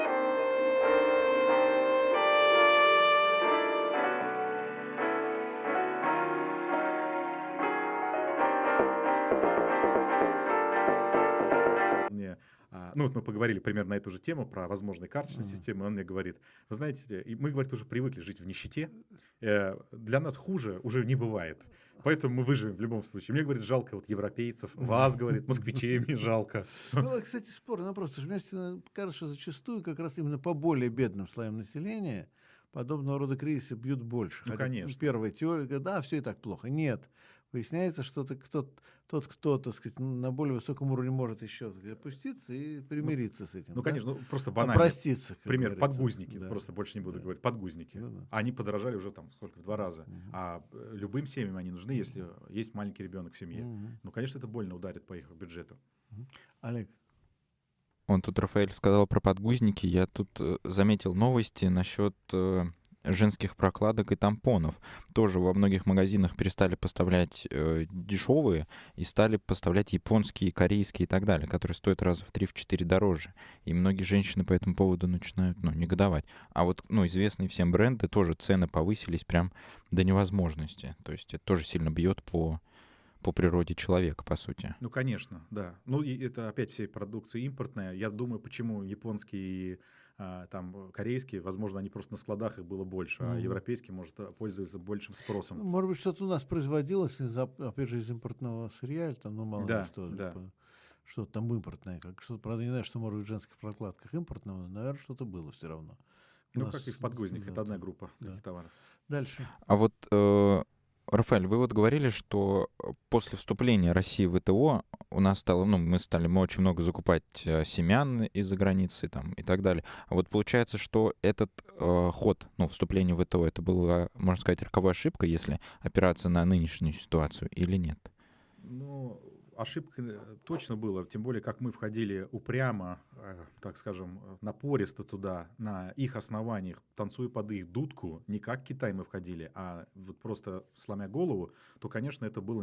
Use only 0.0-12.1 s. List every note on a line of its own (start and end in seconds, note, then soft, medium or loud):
0.03 2.11 C3 medium
0.03 0.10 D3 medium
0.03 2.11 D#3 medium
0.03 0.67 A#3 medium
0.03 2.11 A#3 medium
0.03 0.68 C4 medium
0.03 2.11 D4 medium
0.03 0.68 D4 medium
0.03 2.15 C5 loud
0.07 0.70 D#3 medium
0.07 0.69 G4 medium
0.81 0.88 D3 medium
0.81 1.34 A#3 medium
0.81 1.35 C4 medium
0.81 1.35 D4 medium
0.81 1.36 A#4 loud
0.87 1.37 D#3 medium
1.48 2.00 D#3 medium
1.48 2.01 A#3 medium
1.48 2.01 C4 medium
1.48 2.02 D4 medium
1.48 2.02 G4 medium
2.11 2.44 F3 medium
2.11 3.93 F3 medium
2.11 3.93 G3 medium
2.11 2.44 A3 medium
2.11 2.45 A#3 medium
2.11 2.45 D4 medium
2.11 3.93 G4 medium
2.11 2.46 G4 medium
2.11 3.93 A4 medium
2.11 3.96 D5 loud
2.52 3.25 F3 medium
2.52 3.25 A3 medium
2.52 3.26 A#3 medium
2.52 3.26 D4 medium
2.56 3.27 F4 medium
3.41 3.94 F3 medium
3.41 3.93 A3 medium
3.41 3.95 A#3 medium
3.41 3.96 D4 medium
3.45 3.51 D#4 medium
3.52 3.96 E4 loud
3.94 4.78 D3 medium
3.94 6.02 D3 medium
3.94 4.79 A3 medium
3.94 6.02 A3 medium
3.94 6.02 B3 medium
3.94 4.79 B3 medium
3.94 4.80 C#4 medium
3.94 4.03 E4 medium
4.04 4.83 F#4 loud
4.21 6.00 B1 medium
4.98 5.51 D3 medium
4.98 5.51 A3 medium
4.98 5.52 B3 medium
4.98 5.52 C#4 medium
5.02 5.53 E4 loud
5.65 6.03 D3 medium
5.65 6.04 A3 medium
5.65 6.04 B3 medium
5.65 6.04 C#4 medium
5.69 5.73 E4 medium
5.75 6.08 F#4 loud
6.03 7.32 D#2 medium
6.03 6.55 D#3 loud
6.03 8.36 D#3 medium
6.03 6.56 F#3 medium
6.03 8.36 F#3 medium
6.03 6.56 A#3 medium
6.03 8.36 C#4 medium
6.03 6.57 C#4 medium
6.03 6.12 E4 medium
6.03 8.36 F4 medium
6.13 6.60 F4 loud
6.69 7.42 D#3 medium
6.69 7.43 F#3 medium
6.69 7.43 A#3 medium
6.69 7.44 C#4 medium
6.73 7.44 D#4 loud
7.59 8.23 D#3 medium
7.59 8.24 F#3 medium
7.59 8.24 A#3 medium
7.59 8.25 C#4 medium
7.63 7.88 G#4 loud
8.02 8.13 A#4 medium
8.02 8.12 F#5 medium
8.14 8.27 F#4 medium
8.14 8.27 D#5 medium
8.27 8.52 F4 medium
8.27 8.52 C#5 medium
8.37 8.59 D#3 medium
8.37 8.60 A#3 medium
8.37 8.60 C4 medium
8.37 8.61 D4 medium
8.41 8.61 G4 loud
8.64 8.96 D#3 medium
8.64 8.96 A#3 medium
8.64 8.97 C4 medium
8.64 8.97 D4 medium
8.68 8.98 A#4 loud
8.79 9.07 C2 loud
9.04 9.28 A#1 medium
9.04 9.35 D#3 medium
9.04 9.36 A#3 medium
9.04 9.36 C4 medium
9.04 9.37 D4 medium
9.04 9.37 G4 loud
9.32 9.41 C2 loud
9.42 9.55 A#1 loud
9.42 9.64 D#3 medium
9.42 9.64 A#3 medium
9.42 9.65 C4 medium
9.42 9.65 D4 medium
9.46 9.66 F4 loud
9.57 9.80 A#1 medium
9.68 10.00 D#3 medium
9.68 10.01 A#3 medium
9.68 10.01 C4 medium
9.68 10.02 D4 medium
9.68 10.02 G4 loud
9.84 9.94 C2 medium
9.95 10.18 C2 loud
10.08 10.40 D#3 medium
10.08 10.40 A#3 medium
10.08 10.41 C4 medium
10.08 10.41 D4 medium
10.08 10.42 G4 loud
10.21 10.44 A#1 loud
10.46 10.68 G3 medium
10.46 10.69 A#3 medium
10.46 10.69 D4 medium
10.46 10.70 F4 medium
10.46 10.70 A4 loud
10.72 11.05 G3 medium
10.72 11.05 A#3 medium
10.72 11.06 D4 medium
10.72 11.06 F4 medium
10.76 11.07 G4 loud
10.88 11.10 G1 loud
11.13 11.36 G1 loud
11.13 11.44 G3 medium
11.13 11.45 A#3 medium
11.13 11.45 D4 medium
11.13 11.46 F4 medium
11.17 11.46 A4 loud
11.40 11.50 F1 loud
11.50 11.64 G1 loud
11.50 11.72 G3 medium
11.50 11.73 A#3 medium
11.50 11.73 D4 medium
11.50 11.74 F4 medium
11.50 11.74 A#4 loud
11.66 11.89 G1 medium
11.76 12.08 G3 medium
11.76 12.08 A#3 medium
11.76 12.08 D4 medium
11.76 12.08 F4 medium
11.76 12.08 G4 loud
11.92 12.02 F1 medium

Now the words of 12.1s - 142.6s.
мне, а, ну вот мы поговорили примерно на эту же тему про возможные карточные системы, и он мне говорит, вы знаете, мы, говорит, уже привыкли жить в нищете, э, для нас хуже уже не бывает, поэтому мы выживем в любом случае. Мне, говорит, жалко вот европейцев, вас, говорит, москвичей мне жалко. Ну, кстати, спорный вопрос. Мне кажется, что зачастую как раз именно по более бедным слоям населения подобного рода кризисы бьют больше. Ну, конечно. Первая теория, да, все и так плохо. Нет. Выясняется, что ты- кто, тот, кто, так сказать, на более высоком уровне может еще опуститься и примириться с этим. Ну, да? конечно, ну, просто банально. Проститься, Пример, говорится. подгузники, Да. просто больше не буду говорить, подгузники. Ну да. Они подорожали уже там сколько, в два раза. А э, любым семьям они нужны, если есть маленький ребенок в семье. Ну, конечно, это больно ударит по их бюджету. Олег, Он тут, Рафаэль, сказал про подгузники. Я тут э, заметил новости насчет э, женских прокладок и тампонов. Тоже во многих магазинах перестали поставлять э, дешевые и стали поставлять японские, корейские и так далее, которые стоят раза в 3-4 дороже. И многие женщины по этому поводу начинают ну, негодовать. А вот ну, известные всем бренды тоже цены повысились прям до невозможности. То есть это тоже сильно бьет по по природе человека, по сути. Ну, конечно, да. Ну, и это опять все продукция импортная. Я думаю, почему японские и а, там корейские, возможно, они просто на складах их было больше, mm. а европейские, может, пользуются большим спросом. Ну, может быть, что-то у нас производилось, из, опять же, из импортного сырья, или там, ну, мало да, ли что. Да. Типа, что-то там импортное. Как, что правда, не знаю, что может быть в женских прокладках импортного, но, наверное, что-то было все равно. Ну, нас, как и в подгузниках, да, это одна группа да. товаров. Дальше. А вот э, Рафаэль, вы вот говорили, что после вступления России в ВТО у нас стало, ну, мы стали, мы очень много закупать э, семян из-за границы там и так далее. А вот получается, что этот э, ход, ну, вступление в ВТО, это была, можно сказать, роковая ошибка, если опираться на нынешнюю ситуацию или нет? Ну, ошибка э, точно была, тем более, как мы входили упрямо, э, так скажем, напористо туда, на их основаниях, танцуя под их дудку, не как Китай мы входили, а вот просто сломя голову, то, конечно, это было